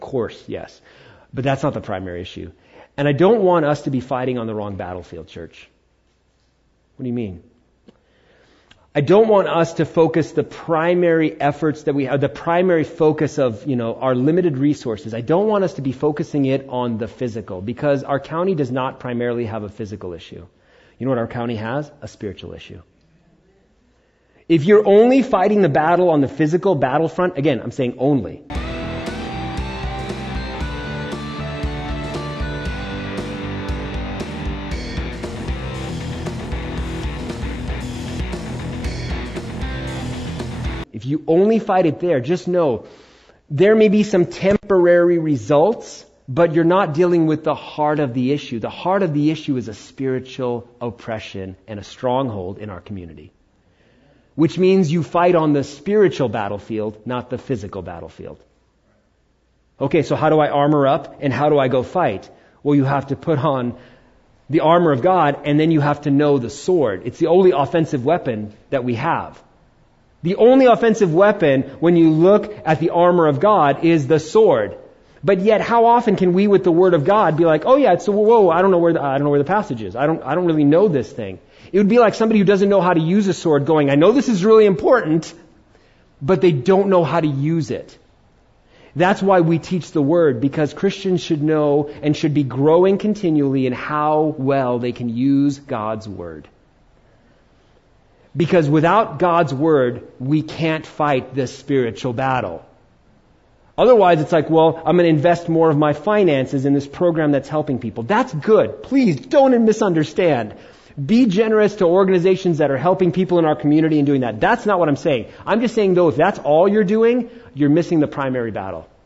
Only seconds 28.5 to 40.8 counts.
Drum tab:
CC |x---x---x---x---|x---x---x---x---|x---x---x---x---|x---------------|
HH |----------------|----------------|----------------|----o---o---o---|
SD |----o------oo---|----o------oo---|----o-------o---|---oo-------o---|
BD |o-------o-o---o-|o-------o-o---o-|o-------o-o---o-|o-o---o-------o-|

CC |----------------|x---------------|
HH |o---o---o---o---|----o---o---o---|
SD |---oo-------o---|---oo-------o---|
BD |o-o--o-o---o----|o-o---o-------o-|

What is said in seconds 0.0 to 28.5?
course, yes. But that's not the primary issue. And I don't want us to be fighting on the wrong battlefield, church. What do you mean? I don't want us to focus the primary efforts that we have, the primary focus of, you know, our limited resources. I don't want us to be focusing it on the physical because our county does not primarily have a physical issue. You know what our county has? A spiritual issue. If you're only fighting the battle on the physical battlefront, again, I'm saying only.